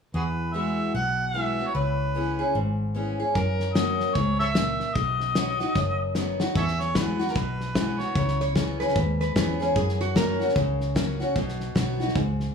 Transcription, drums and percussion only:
3.35 kick, snare
3.60 snare
3.75 snare, hi-hat pedal
4.00 snare
4.15 kick, snare
4.40 snare
4.55 snare, hi-hat pedal
4.80 snare
4.95 kick, snare
5.20 snare
5.35 snare, hi-hat pedal
5.60 snare
5.75 kick, snare
6.15 snare, hi-hat pedal
6.40 snare
6.55 kick, snare
6.68 snare
6.80 snare
6.95 kick, snare, hi-hat pedal
7.20 snare
7.28 snare
7.36 kick, snare
7.61 snare
7.75 kick, snare, hi-hat pedal
8.00 snare
8.15 kick, snare
8.28 snare
8.40 snare
8.56 kick, snare, hi-hat pedal
8.80 snare
8.88 snare
8.96 kick, snare
9.21 snare
9.36 kick, snare, hi-hat pedal
9.61 snare
9.76 kick, snare
9.89 snare
10.01 snare
10.16 kick, snare, hi-hat pedal
10.41 snare
10.48 snare
10.56 kick, snare
10.81 snare
10.96 kick, snare, hi-hat pedal
11.21 snare
11.36 kick, snare
11.49 snare
11.60 snare
11.76 kick, snare, hi-hat pedal
12.00 snare
12.08 snare
12.15 kick, snare
12.40 snare

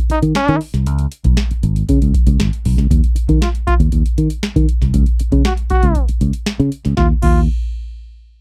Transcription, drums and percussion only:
0.10 closed hi-hat
0.23 closed hi-hat
0.35 snare, closed hi-hat
0.48 closed hi-hat
0.61 open hi-hat
0.74 snare, closed hi-hat
0.86 closed hi-hat
0.99 closed hi-hat
1.12 closed hi-hat
1.24 kick, closed hi-hat
1.37 snare, closed hi-hat
1.51 closed hi-hat
1.63 closed hi-hat
1.76 closed hi-hat
1.89 kick, closed hi-hat
2.02 closed hi-hat
2.14 kick, closed hi-hat
2.27 closed hi-hat
2.40 snare, closed hi-hat
2.53 closed hi-hat
2.65 kick, open hi-hat
2.78 snare, closed hi-hat
2.91 kick, closed hi-hat
3.04 closed hi-hat
3.16 closed hi-hat
3.29 kick, closed hi-hat
3.42 snare, closed hi-hat
3.55 closed hi-hat
3.67 kick, closed hi-hat
3.80 closed hi-hat
3.92 kick, closed hi-hat
4.06 closed hi-hat
4.18 closed hi-hat
4.30 closed hi-hat
4.43 snare, closed hi-hat
4.56 kick, closed hi-hat
4.69 closed hi-hat
4.82 snare, closed hi-hat
4.94 kick, closed hi-hat
5.06 closed hi-hat
5.20 closed hi-hat
5.32 kick, closed hi-hat
5.45 snare, closed hi-hat
5.57 closed hi-hat
5.70 kick, closed hi-hat
5.83 closed hi-hat
5.95 kick, closed hi-hat
6.09 closed hi-hat
6.21 closed hi-hat
6.33 closed hi-hat
6.46 snare, closed hi-hat
6.60 closed hi-hat
6.72 closed hi-hat
6.85 snare, closed hi-hat
6.97 kick, snare
7.22 kick, crash

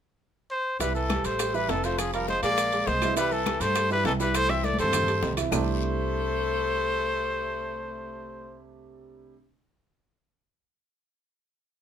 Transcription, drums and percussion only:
0.80 high bongo, high conga, high timbale, long guiro, maracas
0.95 high conga, maracas
1.10 high bongo, high conga, high timbale, short guiro, claves, maracas
1.24 high bongo, high conga, high timbale, short guiro, maracas
1.39 high bongo, high conga, high timbale, long guiro, claves, maracas
1.54 high bongo, high conga, maracas
1.69 high bongo, low bongo, high conga, high timbale, low timbale, short guiro, maracas
1.84 high bongo, high conga, short guiro, maracas
1.99 high bongo, high conga, high timbale, long guiro, claves, maracas
2.13 high bongo, high conga, high timbale, maracas
2.28 high bongo, high conga, short guiro, maracas
2.43 high conga, high timbale, short guiro, maracas
2.57 high bongo, high conga, high timbale, long guiro, claves, maracas
2.72 high bongo, high conga, high timbale, maracas
2.87 high bongo, low bongo, high conga, short guiro, maracas
3.02 high bongo, high conga, high timbale, short guiro, claves, maracas
3.16 high bongo, high timbale, long guiro, maracas
3.31 high conga, maracas
3.46 high bongo, high conga, high timbale, short guiro, claves, maracas
3.61 high bongo, high conga, high timbale, short guiro, maracas
3.75 high bongo, high conga, high timbale, long guiro, claves, maracas
3.90 high bongo, high conga, maracas
4.05 high bongo, low bongo, high conga, high timbale, low timbale, short guiro, maracas
4.20 high bongo, high conga, short guiro, maracas
4.34 high bongo, high conga, high timbale, claves, maracas
4.49 high bongo, high conga, high timbale, maracas
4.64 high bongo, high conga, short guiro, maracas
4.74 high conga
4.79 high timbale, short guiro, maracas
4.84 low conga
4.93 high bongo, low conga, high timbale, long guiro, claves, maracas
5.03 low conga
5.08 high bongo, high timbale, maracas
5.23 high bongo, low bongo, low timbale, short guiro, maracas
5.33 low conga
5.37 high bongo, high timbale, short guiro, claves, maracas
5.42 low conga
5.52 low bongo, low conga, low timbale, long guiro, claves, maracas

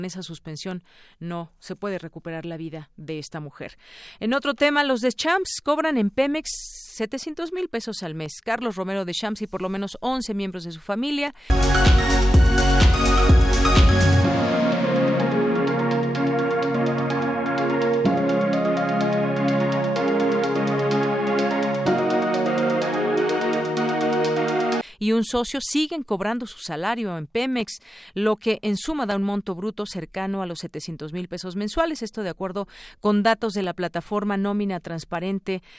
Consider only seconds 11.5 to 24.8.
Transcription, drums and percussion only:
11.51 closed hi-hat, shaker
11.63 open hi-hat, ride, shaker
11.75 closed hi-hat, high woodblock, shaker
11.86 kick, clap, closed hi-hat, shaker
11.98 closed hi-hat, high woodblock, shaker
12.10 open hi-hat, ride, shaker
12.22 closed hi-hat, shaker
12.34 kick, closed hi-hat, shaker
12.46 closed hi-hat, shaker
12.58 open hi-hat, ride, shaker
12.70 closed hi-hat, shaker
12.81 kick, clap, closed hi-hat, shaker
12.94 closed hi-hat, shaker
13.05 open hi-hat, ride, shaker
13.17 closed hi-hat, high woodblock, shaker
13.29 kick, closed hi-hat, shaker
13.41 closed hi-hat, shaker
13.53 open hi-hat, ride, shaker
13.65 closed hi-hat, high woodblock, shaker
13.77 kick, clap, closed hi-hat, high tom, shaker
13.89 closed hi-hat, high tom, high woodblock, shaker
14.01 open hi-hat, mid tom, ride, shaker
14.13 closed hi-hat, mid tom, shaker
14.24 closed hi-hat
14.36 closed hi-hat
14.48 closed hi-hat
14.60 closed hi-hat
14.72 closed hi-hat
14.84 closed hi-hat
14.96 closed hi-hat
15.08 closed hi-hat
15.20 closed hi-hat
15.32 closed hi-hat
15.55 closed hi-hat
15.67 closed hi-hat
15.79 closed hi-hat
15.91 closed hi-hat
16.03 closed hi-hat
16.15 closed hi-hat
16.27 closed hi-hat
16.39 closed hi-hat
16.51 closed hi-hat
16.63 closed hi-hat
16.74 closed hi-hat
16.86 closed hi-hat
16.98 closed hi-hat
17.10 closed hi-hat
17.22 closed hi-hat
17.46 closed hi-hat
17.58 closed hi-hat
17.70 closed hi-hat
17.82 closed hi-hat
17.94 closed hi-hat
18.05 closed hi-hat
18.17 closed hi-hat
18.29 closed hi-hat
18.41 closed hi-hat
18.53 closed hi-hat
18.65 closed hi-hat
18.77 closed hi-hat
18.89 closed hi-hat
19.01 closed hi-hat
19.13 closed hi-hat
19.36 closed hi-hat
19.48 closed hi-hat
19.60 closed hi-hat
19.72 closed hi-hat
19.84 closed hi-hat
19.96 closed hi-hat
20.08 closed hi-hat
20.20 closed hi-hat
20.32 closed hi-hat
20.44 closed hi-hat
20.55 closed hi-hat
20.67 closed hi-hat
20.79 closed hi-hat
20.91 closed hi-hat
21.03 closed hi-hat
21.27 closed hi-hat
21.39 closed hi-hat
21.51 closed hi-hat
21.63 closed hi-hat
21.75 closed hi-hat
21.86 closed hi-hat
21.98 closed hi-hat
22.10 closed hi-hat
22.22 closed hi-hat
22.34 closed hi-hat
22.46 closed hi-hat
22.58 closed hi-hat
22.70 closed hi-hat
22.82 closed hi-hat
22.94 closed hi-hat
23.17 closed hi-hat
23.29 closed hi-hat
23.41 closed hi-hat
23.53 closed hi-hat
23.65 closed hi-hat
23.77 closed hi-hat
23.89 closed hi-hat
24.01 closed hi-hat
24.13 closed hi-hat
24.25 closed hi-hat
24.36 closed hi-hat
24.48 closed hi-hat
24.60 closed hi-hat
24.72 closed hi-hat

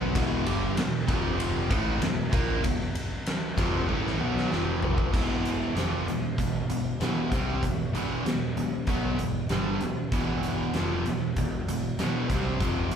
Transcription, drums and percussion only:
0.15 kick, ride
0.46 ride
0.77 snare, ride
1.08 kick, ride
1.40 ride
1.71 kick, ride
2.02 snare, ride
2.33 kick, ride
2.64 kick, ride
2.81 snare
2.95 ride
3.26 snare, ride
3.58 kick, ride
3.89 kick
4.07 snare
4.37 snare
4.52 snare
4.83 floor tom
4.98 kick
5.14 kick, crash
5.45 closed hi-hat
5.77 snare, closed hi-hat
6.08 snare, closed hi-hat
6.38 kick, closed hi-hat
6.70 closed hi-hat
7.01 snare, closed hi-hat
7.32 kick, closed hi-hat
7.63 kick, closed hi-hat
7.95 closed hi-hat
8.26 snare, closed hi-hat
8.57 closed hi-hat
8.87 kick, closed hi-hat
9.19 closed hi-hat
9.49 snare, closed hi-hat
9.81 closed hi-hat
10.12 kick, closed hi-hat
10.43 closed hi-hat
10.74 snare, closed hi-hat
11.06 snare, closed hi-hat
11.36 kick, closed hi-hat
11.69 closed hi-hat
11.99 snare, closed hi-hat
12.30 kick, closed hi-hat
12.61 kick, closed hi-hat
12.91 closed hi-hat

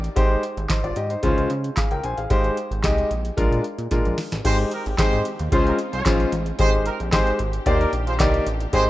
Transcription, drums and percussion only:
0.04 closed hi-hat
0.16 kick, closed hi-hat
0.43 closed hi-hat
0.57 closed hi-hat
0.70 kick, snare, clap, closed hi-hat
0.84 closed hi-hat
0.96 closed hi-hat
1.10 closed hi-hat
1.23 kick, closed hi-hat
1.38 closed hi-hat
1.50 closed hi-hat
1.64 closed hi-hat
1.76 kick, snare, clap, closed hi-hat
1.91 closed hi-hat
2.04 closed hi-hat
2.18 closed hi-hat
2.30 kick, closed hi-hat
2.44 closed hi-hat
2.57 closed hi-hat
2.72 closed hi-hat
2.84 kick, snare, clap, closed hi-hat
2.98 closed hi-hat
3.11 closed hi-hat
3.25 closed hi-hat
3.38 kick, closed hi-hat
3.52 closed hi-hat
3.64 closed hi-hat
3.79 closed hi-hat
3.91 kick, snare, closed hi-hat
4.05 closed hi-hat
4.18 snare, open hi-hat
4.32 snare, closed hi-hat
4.45 kick, closed hi-hat, crash
4.71 closed hi-hat
4.86 closed hi-hat
4.98 kick, snare, clap, closed hi-hat
5.13 closed hi-hat
5.25 closed hi-hat
5.39 closed hi-hat
5.52 kick, closed hi-hat
5.67 closed hi-hat
5.79 closed hi-hat
5.93 closed hi-hat
6.05 kick, snare, clap, closed hi-hat
6.20 closed hi-hat
6.32 closed hi-hat
6.46 closed hi-hat
6.59 kick, closed hi-hat
6.86 closed hi-hat
7.00 closed hi-hat
7.12 kick, snare, clap, closed hi-hat
7.27 closed hi-hat
7.39 closed hi-hat
7.53 closed hi-hat
7.66 kick, closed hi-hat
7.81 closed hi-hat
7.93 closed hi-hat
8.07 closed hi-hat
8.19 kick, snare, clap, closed hi-hat
8.34 closed hi-hat
8.47 closed hi-hat
8.60 closed hi-hat
8.73 kick, closed hi-hat

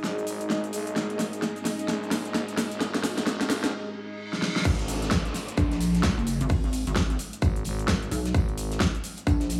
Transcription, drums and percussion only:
0.04 snare, shaker
0.18 shaker
0.27 open hi-hat, shaker
0.41 closed hi-hat, shaker
0.50 snare, shaker
0.64 closed hi-hat, shaker
0.73 open hi-hat, shaker
0.87 closed hi-hat, shaker
0.96 snare, shaker
1.10 closed hi-hat
1.19 snare, open hi-hat, shaker
1.33 closed hi-hat, shaker
1.42 snare, shaker
1.56 closed hi-hat, shaker
1.65 snare, open hi-hat, shaker
1.79 closed hi-hat, shaker
1.88 snare, shaker
2.03 shaker
2.11 snare, open hi-hat, shaker
2.25 closed hi-hat, shaker
2.34 snare, shaker
2.48 closed hi-hat, shaker
2.57 snare, open hi-hat, shaker
2.71 closed hi-hat, shaker
2.81 snare, shaker
2.95 snare, closed hi-hat
3.04 snare, open hi-hat, shaker
3.18 snare, closed hi-hat, shaker
3.27 snare, shaker
3.41 snare, closed hi-hat, shaker
3.50 snare, open hi-hat, shaker
3.64 snare, closed hi-hat, shaker
4.33 snare
4.42 snare
4.56 snare
4.65 kick, crash, tambourine, shaker
4.79 closed hi-hat
4.88 open hi-hat, tambourine, shaker
5.02 snare, closed hi-hat, shaker
5.11 kick, snare, tambourine, shaker
5.25 closed hi-hat, shaker
5.34 snare, open hi-hat, tambourine, shaker
5.48 closed hi-hat, shaker
5.57 kick, tambourine, shaker
5.71 snare, closed hi-hat, shaker
5.80 snare, open hi-hat, tambourine, shaker
5.95 snare, closed hi-hat, shaker
6.03 kick, snare, tambourine, shaker
6.18 shaker
6.27 open hi-hat, tambourine, shaker
6.41 closed hi-hat, shaker
6.49 kick, open hi-hat, shaker
6.64 closed hi-hat
6.73 open hi-hat, tambourine, shaker
6.87 closed hi-hat, shaker
6.96 kick, snare, tambourine, shaker
7.10 closed hi-hat, shaker
7.19 open hi-hat, tambourine, shaker
7.33 closed hi-hat, shaker
7.42 kick, tambourine, shaker
7.56 closed hi-hat, shaker
7.65 open hi-hat, tambourine, shaker
7.79 closed hi-hat, shaker
7.88 kick, snare, tambourine, shaker
8.02 closed hi-hat, shaker
8.11 open hi-hat, tambourine, shaker
8.26 snare, closed hi-hat, shaker
8.35 kick, tambourine, shaker
8.49 closed hi-hat
8.58 open hi-hat, tambourine, shaker
8.72 snare, closed hi-hat, shaker
8.80 kick, snare, tambourine, shaker
8.95 closed hi-hat, shaker
9.04 open hi-hat, tambourine, shaker
9.17 closed hi-hat, shaker
9.27 kick, tambourine, shaker
9.40 snare, closed hi-hat, shaker
9.49 snare, open hi-hat, tambourine, shaker

